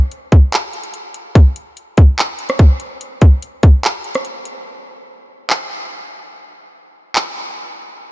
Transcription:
0.11 closed hi-hat
0.32 kick, closed hi-hat
0.52 clap, closed hi-hat
0.73 closed hi-hat
0.84 closed hi-hat
0.94 closed hi-hat
1.14 closed hi-hat
1.35 kick, closed hi-hat
1.56 closed hi-hat
1.77 closed hi-hat
1.97 kick, closed hi-hat
2.18 clap, closed hi-hat
2.39 closed hi-hat
2.49 cross-stick, closed hi-hat
2.59 kick, closed hi-hat
2.80 closed hi-hat
3.01 closed hi-hat
3.22 kick, closed hi-hat
3.42 closed hi-hat
3.63 kick, closed hi-hat
3.83 clap, closed hi-hat
4.04 closed hi-hat
4.15 cross-stick, closed hi-hat
4.25 closed hi-hat
4.45 closed hi-hat
5.50 clap
7.16 clap

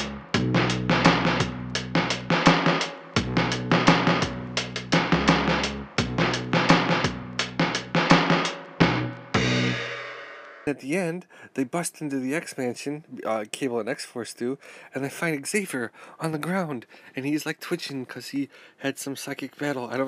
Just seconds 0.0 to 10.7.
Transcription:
Already playing: C#2
0.34 B1, kick, closed hi-hat
0.55 snare
0.70 closed hi-hat
0.90 snare
1.05 snare, closed hi-hat
1.25 snare
1.40 kick, closed hi-hat
1.75 closed hi-hat
1.95 snare
2.10 closed hi-hat
2.30 snare
2.46 snare, closed hi-hat
2.66 snare
2.81 closed hi-hat
3.16 B1, kick, closed hi-hat
3.37 snare
3.52 closed hi-hat
3.71 snare
3.87 snare, closed hi-hat
4.07 snare
4.22 kick, closed hi-hat
4.57 closed hi-hat
4.76 closed hi-hat
4.92 snare, closed hi-hat
5.12 C#2, snare
5.28 snare, closed hi-hat
5.48 snare
5.64 closed hi-hat
5.98 B1, kick, closed hi-hat
6.18 snare
6.34 closed hi-hat
6.53 snare
6.69 snare, closed hi-hat
6.89 snare
7.04 kick, closed hi-hat
7.39 closed hi-hat
7.59 snare
7.75 closed hi-hat
7.95 snare
8.10 snare, closed hi-hat
8.30 snare
8.45 closed hi-hat
8.80 B1, kick, snare
9.34 B1, kick, crash

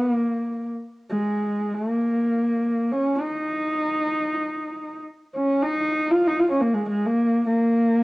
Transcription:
Already playing: B3
0.13 A#3
1.10 G#3
1.74 A#3
2.92 C#4
3.20 D#4
5.35 C#4
5.62 D#4
6.11 F4
6.26 D#4
6.39 F4
6.50 C#4
6.61 A#3
6.73 G#3
6.89 G#3
7.06 A#3
7.46 A#3

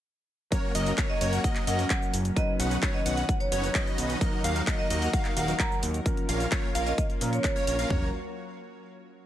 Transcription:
0.51 F#3 A#3 C#4 F#4 A#4 C#5, kick, closed hi-hat, shaker
0.75 F#1 A#3 C#4 F#4 A#4 D#5, open hi-hat, shaker
0.86 closed hi-hat, shaker
0.98 A#3 C#4 F#4 A#4 C#5, kick, clap, closed hi-hat, shaker
1.10 D#5
1.21 F#1 A#3 C#4 F#4 A#4 C#5, open hi-hat, shaker
1.33 F#5, closed hi-hat, shaker
1.44 A#3 C#4 F#4 A#4 D#5, kick, closed hi-hat, shaker
1.55 clap, closed hi-hat
1.67 F#2 A#3 C#4 F#4 A#4 D#5 F#5, open hi-hat, shaker
1.78 F#3 A#3 C#4 A#4, closed hi-hat, shaker
1.90 kick, clap, closed hi-hat, shaker
2.02 shaker
2.13 F#1, open hi-hat, shaker
2.25 closed hi-hat, shaker
2.35 D#3 F#3 B3 C#4 D#4 B4 D#5, kick, closed hi-hat, shaker
2.60 B1 C#4 D#4 F#4 B4 F#5, open hi-hat, shaker
2.71 closed hi-hat, shaker
2.83 C#4 D#4 F#4 B4 C#5, kick, clap, closed hi-hat, shaker
2.94 D#5
3.06 B1 C#4 D#4 F#4 B4 F#5, open hi-hat, shaker
3.17 F#5, closed hi-hat, shaker
3.29 kick, closed hi-hat, shaker
3.40 C#5, closed hi-hat
3.52 F#1 C#4 D#4 F#4 B4 C#5, open hi-hat, shaker
3.62 F#3 C#4 D#4 B4, closed hi-hat, shaker
3.75 C#4 D#4 F#4 B4 D#5, kick, clap, closed hi-hat, shaker
3.87 shaker
3.98 B1, open hi-hat, shaker
4.10 closed hi-hat, shaker
4.20 F#3 A#3 D#4 F#4 A#4 D#5, kick, closed hi-hat, shaker
4.44 D#2 A#3 D#4 F#4 A#4 F5, open hi-hat, shaker
4.56 closed hi-hat, shaker
4.67 A#3 D#4 F#4 A#4 D#5, kick, clap, closed hi-hat, shaker
4.79 D#5
4.90 D#2 A#3 D#4 F#4 A#4 D#5, open hi-hat, shaker
5.02 F#5, closed hi-hat, shaker
5.13 A#3 D#4 F#4 A#4 F5, kick, closed hi-hat, shaker
5.25 clap, closed hi-hat
5.36 D#1 A#3 D#4 F#4 A#4 F5 F#5, open hi-hat, shaker
5.47 F#3 A#3 D#4 A#4, closed hi-hat, shaker
5.59 A#5, kick, clap, closed hi-hat, shaker
5.72 shaker
5.83 D#2, open hi-hat, shaker
5.94 closed hi-hat, shaker
6.05 F3 A#3 C#4 F4 A#4, kick, closed hi-hat, shaker
6.17 closed hi-hat
6.29 A#1 A#3 C#4 F4 A#4 F5, open hi-hat, shaker
6.40 closed hi-hat, shaker
6.52 A#3 C#4 F4 A#4 C#5, kick, clap, closed hi-hat, shaker
6.75 A#1 A#3 C#4 F4 A#4 F5, open hi-hat, shaker
6.86 D#5, closed hi-hat, shaker
6.98 kick, closed hi-hat, shaker
7.10 closed hi-hat
7.20 A#2 F3 A#3 C#4 A#4, open hi-hat, shaker
7.33 C#5, closed hi-hat, shaker
7.44 kick, clap, closed hi-hat, shaker
7.56 A#3 C#4 F4 A#4 C#5, shaker
7.67 A#1 A#3 C#4 F4 A#4 C#5, open hi-hat, shaker
7.79 A#3 C#4 F4 A#4 F5, closed hi-hat, shaker
7.89 F#1 F#3 A#3 C#4 F#4 A#4 C#5, kick, floor tom

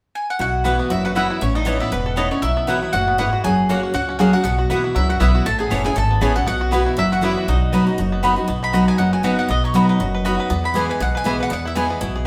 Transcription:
0.15 G#5
0.30 F#5
0.39 B1 B2 E4 F#4 F#5
0.64 E3 B3 E4 F#4 B4 F#5
0.79 B3
0.90 F#1 F#2 E4 F#4 E5
1.05 F#4 B4 F#5
1.15 E3 B3 E4 F#4 B4 E5 F#5
1.30 E4
1.41 A1 A2 C#4 E4 C#5
1.55 D#4 A4 D#5
1.65 E3 B3 C#4 E4 B4 C#5 A5
1.80 B3 E4 E5
1.92 E1 G#2 B3 B4
2.06 A4
2.16 A2 B3 D#4 E4 C#5 D#5 A5
2.31 C#4 E4 C#5
2.42 B1 B2 F#3 E4 E5
2.57 B3
2.67 E3 F#3 B3 E4 F#4 B4 F#5
2.83 E4
2.93 F#1 A2 F#4 F#5
3.08 B3
3.18 G#2 B3 E4 F#4 B4 F#5
3.33 F#4
3.44 F#1 F#2 F#3 G#4 G#5
3.69 F#3 A#3 C#4 F#4 C#5 F#5
3.83 F#4
3.94 C#2 C#3 F#4 F#5
4.09 C#4
4.19 F#3 A#3 C#4 F#4 G#4 C#5 F#5 G#5
4.33 C#4 F#4 F#5
4.44 B1 B2 B3 F#4 F#5
4.59 F#4
4.70 D#2 E3 B3 E4 F#4 B4 F#5
4.84 E4
4.95 C#2 F#2 F#3 E4 E5
5.09 F#4 F#5
5.20 B1 E3 B3 E4 F#4 B4 E5 F#5
5.35 F#4
5.46 A1 A2 A3 A4 A5
5.59 B3 G#4 G#5
5.70 F#1 E3 A3 B3 C#4 E4 C#5 A5
5.84 C#4 E4 G#4 G#5
5.96 G#1 E2 A4 A5
6.11 B3
6.21 A1 E3 B3 C#4 E4 G#4 C#5 G#5 A5
6.36 C#4 E4 F#4 A4 F#5
6.47 B1 B2 B3 F#4 F#5
6.61 F#4
6.71 E3 B3 E4 F#4 B4 F#5
6.86 E4
6.97 F#1 F#2 F#3 E4 E5
7.12 F#4 F#5
7.21 E3 B3 E4 F#4 B4 E5 F#5
7.38 F#4
7.48 B1 B2 F#3 D#4 D#5
7.72 F#3 B3 D#4 F#4 D#5 B5
7.87 D#4 F#4
7.98 F#1 F#2 F#4
8.12 B3
8.23 F#3 B3 D#4 F#4 D#5 B5
8.36 D#4 F#4
8.48 B1 B2 B3
8.63 D#4 B5
8.73 F#3 B3 D#4 F#4 D#5 B5
8.88 B3 G#5
8.98 F#1 F#2 D#4 F#5
9.13 F#4 G#5
9.23 F#3 B3 D#4 F#4 B4 D#5 F#5 B5
9.39 B3 F#5
9.48 B1 B2 B3 D#5
9.64 D#4 C#5
9.74 F#3 B3 D#4 F#4 D#5 B5
9.89 B4 D#5
9.99 F#1 F#2 F#4
10.14 B4
10.25 F#3 B3 D#4 F#4 D#5 B5
10.40 B4
10.50 E2 B3
10.64 E4 B5
10.74 E3 G#3 B3 E4 G#4 B4 G#5
10.89 B4 G#5
11.00 B1 B2 G#4 F#5
11.15 B4 G#5
11.24 E3 G#3 B3 E4 G#4 B4 G#5
11.40 B4 F#5
11.50 E2 B3 F#5
11.65 E4 E5
11.75 E3 G#3 B3 E4 G#4 B4 G#5
11.90 B3
12.01 B1 B2 E4
12.16 G#4

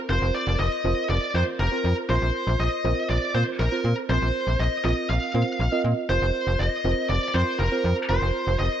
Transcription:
0.09 F1 C4 F4 A#4 C5
0.22 F1
0.35 D5
0.47 F1
0.59 F1 D#5
0.84 F1 C4 F4 A#4 C5
1.09 F1 D5
1.34 F2 C4 F4 A#4 C5
1.59 F1 A#4
1.72 C4 F4 A#4 C5
1.84 F2
2.09 A#1 C4 F4 A#4 C5
2.22 A#1
2.47 A#1
2.60 A#1 D#5
2.84 A#1 C4 F4 A#4 C5
3.10 A#1 D5
3.34 A#2 C4 F4 A#4 C5
3.59 A#1 A#4
3.72 C4 F4 A#4 C5
3.84 A#2
4.09 A#1 C4 F4 A#4 C5
4.22 A#1
4.47 A#1
4.59 A#1 D#5
4.84 A#1 C4 F4 A#4 D#5
5.09 A#1 F5
5.34 A#2 C4 F4 A#4 C5
5.59 A#1
5.72 C4 F4 A#4 D#5
5.84 A#2
6.09 F1 C4 F4 A#4 C5
6.22 F1
6.47 F1
6.59 F1 D#5
6.84 F1 C4 F4 A#4 C5
7.09 F1 D5
7.28 D5
7.34 F2 C4 F4 A#4 C5
7.59 F1 A#4
7.72 C4 F4 A#4 C5
7.84 F2
8.09 F1 C4 F4 A#4 C5
8.22 F1
8.47 F1
8.59 F1 D#5

